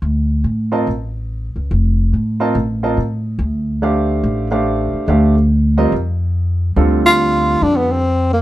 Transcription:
0.02 D2
0.44 A2
0.72 C4 F4 A#4 D#5 A5
0.87 A1
1.56 C#2
1.71 F1
2.13 A2
2.40 C4 F4 A#4 D#5 A5
2.55 A1
2.83 C4 F4 A#4 D#5 A5
2.97 A2
3.39 D2
3.82 A3 D4 G4 C5 F5
4.23 A1
4.51 A3 D4 G4 C5 F5
4.93 muted upright bass stroke
5.08 D2 A3 D4 G4 C5 F5
5.77 G3 C4 F4 A#4 D#5
5.92 F2
6.76 D2 D3 G3 C4 F4 A4
7.06 F4
7.61 F2 D4
7.76 B3
7.91 C4
8.33 A#3

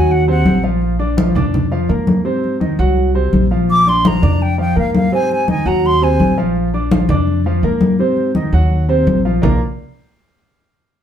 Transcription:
Already playing: D#2 F#3 F#4 F#5 G#5
0.10 F#5, high conga
0.28 C3 C4 C5 F#5, high conga
0.46 A#1, high conga
0.63 F3 F4 F5, high conga
0.82 high conga
0.99 D4 D5 D6, high conga
1.17 F3 F4 F5, high conga
1.35 F2 D4 D5 D6, high conga, low conga
1.54 high conga, low conga
1.71 F3 F4 F5, high conga
1.89 G#2 A#3 A#4 A#5, high conga
2.07 high conga
2.25 C3 C4 C5, high conga
2.44 high conga
2.60 D#3 D#4 D#5, high conga
2.79 C2 F#3 F#4 F#5, high conga
2.97 high conga
3.15 C3 C4 C5, high conga
3.33 A#1, high conga
3.51 F3 F4 F5, high conga
3.69 D6, high conga
3.86 D4 D5 C6 D6, high conga
4.05 F3 F4 F5 A#5, high conga
4.22 F2 D4 D5 D6, high conga, low conga
4.41 G5, high conga
4.58 F3 F4 F5 G5, high conga
4.76 G#2 A#3 A#4 F5 A#5, high conga
4.95 F5, high conga
5.12 C3 C4 C5 G#5, high conga
5.30 G#5, high conga
5.48 D#3 D#4 D#5 G#5, high conga
5.66 D#2 F#3 F#4 F#5 A#5, high conga
5.84 C6, high conga
6.02 C3 C4 C5 G#5, high conga
6.19 A#1, high conga
6.38 F3 F4 F5, high conga
6.56 high conga
6.74 D4 D5 D6, high conga
6.91 F3 F4 F5, high conga
7.09 F2 D4 D5 D6, high conga, low conga
7.27 high conga
7.44 F3 F4 F5, high conga
7.62 G#2 A#3 A#4 A#5, high conga
7.81 high conga
7.99 C3 C4 C5, high conga
8.17 high conga
8.35 D#3 D#4 D#5, high conga
8.52 D#2 F#3 F#4 F#5, high conga
8.70 high conga
8.89 C3 C4 C5, high conga
9.07 A#1, high conga
9.25 F3 F4 F5, high conga
9.42 A#1 A#3 F4 A#4 D5 F5 A#5, low conga

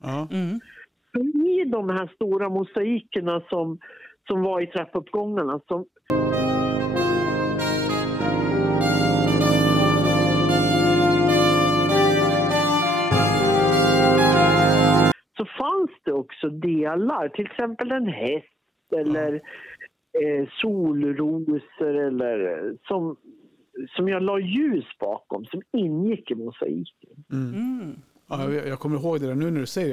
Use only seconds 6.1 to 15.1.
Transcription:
Already playing: G#1 C3 C4 D#4 C5
6.32 C4 D#5
6.78 C5
6.93 F4 C5
7.26 D#4
7.58 A#4
7.89 G#4
8.18 G#1 F3 D4 F4 A#4
8.50 G4
8.80 F5
9.27 D5
9.40 F4 D5
9.74 G4
10.03 F4 D5
10.49 F5
10.66 F4
11.28 D5
11.88 G4 D5
12.21 F4
12.49 D4 D5
12.81 F4
13.10 G#1 G#2 F3 C4 G#4 F5
13.40 G4
13.71 F5
14.18 G#5
14.33 F4 F5
14.63 D#4
14.94 F4

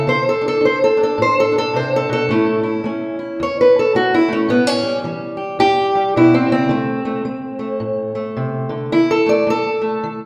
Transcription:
0.07 D3 C5
0.29 A4
0.41 D4
0.48 A4
0.61 D4
0.65 C5
0.84 A4
0.97 D4
1.03 A4
1.18 A2
1.22 C5
1.40 A4
1.52 D4
1.58 A4
1.73 C3 C5
1.96 A4
2.09 B2 A4
2.29 A2 A3 C#4 E4
2.63 E4
2.84 A3 C#4
3.19 E4
3.40 E2 C#5
3.61 B4
3.79 A4
3.95 A3 F#4
4.14 E4
4.28 A3
4.33 C#4
4.49 A2 B3
4.67 C#4
4.83 G3
5.04 E3 G3
5.37 G4
5.59 E2 G4
5.95 G3
6.16 B2 E4
6.34 C4
6.50 C#3 C4
6.69 D3 A3
7.05 A3
7.25 A3
7.59 A3
7.80 A2
8.15 A3
8.37 C3
8.69 D3
8.92 D#3 E4
9.11 A4
9.26 A3 D5
9.47 A3 A4
9.81 A3
10.03 D#3

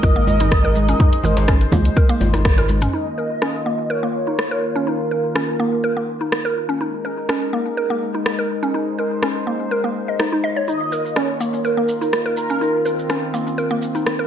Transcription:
Already playing: G#3 D#4 A#4 D#5
0.03 G#1 A#4, kick, djembe tone, djembe bass, maracas
0.16 A#3
0.27 high conga, djembe tone, maracas
0.40 D#4, closed hi-hat, low conga, maracas
0.51 kick, cross-stick, maracas
0.64 A#4, djembe tone
0.75 high conga, maracas
0.89 C#4, closed hi-hat, djembe tone, maracas
0.99 D#4 C5, kick, mid tom, maracas
1.13 closed hi-hat
1.24 G#1 A#4, high conga, low conga, maracas
1.37 closed hi-hat, djembe slap, maracas
1.48 C#4, kick, cross-stick, maracas
1.61 closed hi-hat
1.72 C#2 A#3, kick, high conga, djembe tone, low conga, djembe bass, maracas
1.85 closed hi-hat, maracas
1.96 A#4, kick, maracas
2.09 A#3, closed hi-hat
2.21 G#1, high conga, djembe tone, maracas
2.34 D#4, cross-stick, closed hi-hat, djembe tone, maracas
2.45 kick, cross-stick, maracas
2.58 A#4, closed hi-hat, djembe tone
2.68 djembe tone, high conga, maracas
2.81 C#4, closed hi-hat, mid tom, maracas
2.93 D#3 A#3 D#4 F4 D#5
3.18 A#4
3.42 C#4, cross-stick
3.66 A#3
3.90 A#4 C#5
4.03 A#3
4.27 D#4
4.39 cross-stick
4.51 A#4
4.75 C#4
4.87 D#4 A#4
5.11 A#4
5.35 C#4, cross-stick
5.59 A#3
5.84 A#4
5.97 A#3
6.21 D#4
6.32 cross-stick
6.45 A#4
6.69 C#4
6.81 G#3 D#4 A#4
7.05 A#4
7.29 C#4, cross-stick
7.53 A#3
7.77 A#4
7.90 A#3
8.14 D#4
8.26 cross-stick
8.39 A#4
8.63 C#4
8.74 D#4 C5
8.99 A#4
9.23 C#4, cross-stick
9.47 A#3
9.71 A#4
9.84 A#3
10.08 D#5
10.19 D#4, cross-stick
10.32 D#4
10.44 D#5
10.56 C#5
10.68 D#3 A#3 D#4 F4 D#5, maracas
10.92 A#4, maracas
11.05 maracas
11.16 C#4 C#5, cross-stick, maracas
11.40 A#3, maracas
11.53 maracas
11.64 A#4, maracas
11.77 A#3
11.89 maracas
12.01 D#4, maracas
12.13 cross-stick, maracas
12.26 A#4
12.37 A#4, maracas
12.49 C#4, maracas
12.61 C4 D#4, maracas
12.85 A#4, maracas
12.99 maracas
13.10 C#4, cross-stick, maracas
13.34 A#3, maracas
13.47 maracas
13.58 A#4, maracas
13.71 A#3
13.82 maracas
13.95 D#4, maracas
14.07 cross-stick, maracas
14.19 A#4

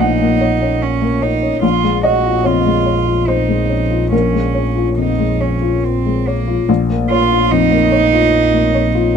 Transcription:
Already playing: A#1 A#3 C#4 C#5 G#5
0.00 A#2 D#4 F#5
0.21 A#3
0.41 C#5
0.61 C#4
0.82 C#4
1.02 A#3
1.22 D#4 C#5
1.42 C#4
1.62 A#1 F4
1.83 G#3
2.03 F#4 C#5 D#5
2.24 F4
2.44 F2 F4 C#5
2.66 G#3
2.86 C#5
3.06 F4
3.28 D#4 C5
3.48 G#3
3.68 C#4
3.90 F4
4.12 A#1 C#4 A#4
4.33 G#3
4.55 C#5
4.76 F4
4.97 F2 D#4
5.19 G#3
5.41 C#4 C#5
5.62 F4
5.84 C4
6.06 G#3
6.27 A#3 C#5
6.47 F4
6.69 A#1
6.90 A#3
7.10 F4 C#5
7.31 F4
7.51 F2 D#4
7.72 A#3
7.92 C#5
8.13 F4
8.54 A#3
8.75 C#5
8.95 F4

